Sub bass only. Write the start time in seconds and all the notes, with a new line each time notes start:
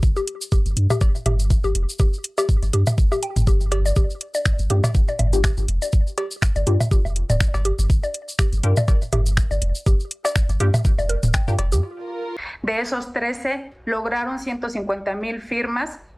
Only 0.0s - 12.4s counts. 0.03 G1
0.66 G1
0.77 G2
1.26 G1
1.64 G1
1.75 F1
2.63 G1
2.73 G2
3.36 G1
3.96 G1
4.59 G1
4.70 G2
5.19 G1
5.58 G1
5.68 F1
6.56 G1
6.67 G2
7.05 F1
7.30 D1
7.54 G1
7.79 G1
7.90 G1
8.53 G1
8.63 G2
9.13 G1
9.51 G1
9.62 F1
10.49 G1
10.60 G2
10.98 F1
11.23 D1
11.48 G2
11.59 F1
11.72 G2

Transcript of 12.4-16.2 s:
De esos 13 lograron 150 mil firmas